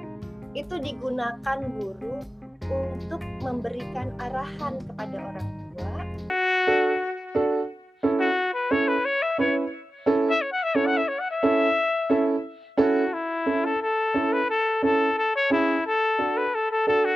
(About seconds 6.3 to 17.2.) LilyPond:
<<
  \new Staff \with { instrumentName = "Trumpet" } { \time 4/4 \key a \major \tempo 4 = 177 fis'2~ fis'8 r4. | r4. fis'4 b'8 cis''8 b'8 | cis''8 e''8 cis''8 r4. \tuplet 3/2 { r4 e''8 } | \tuplet 3/2 { cis''8 fis''8 e''8 cis''8 fis''8 e''8 cis''8 fis''8 e''8~ } e''4~ |
e''4. r4. fis'4 | e'4. a'8 a'4. b'8 | a'4 a'4 a'8 cis''8 e'4 | a'4. b'8 a'8 a'8 a'8 fis'8 | }
  \new Staff \with { instrumentName = "Upright piano" } { \time 4/4 \key a \major << { r1 | r1 | r1 | r1 |
r2. a''4 | r1 | r1 | r1 | } \\ { r4 <d' fis' a'>8 r4. <d' fis' a'>8 r8 | r4 <cis' e' a'>8 r4. <cis' e' a'>8 r8 | r4 <cis' e' b'>8 r4. <cis' e' a'>8 r8 | r4 <cis' e' a'>8 r4. <cis' e' a'>8 r8 |
r4 <cis' e' a'>8 r4. <cis' e' a'>8 r8 | r4 <cis' e' a'>8 r4. <cis' e' a'>8 r8 | r4 <cis' e' a'>8 r4. <cis' e' gis'>8 r8 | r4 <d' fis' a'>8 r4. <d' fis' a'>8 r8 | } >> }
>>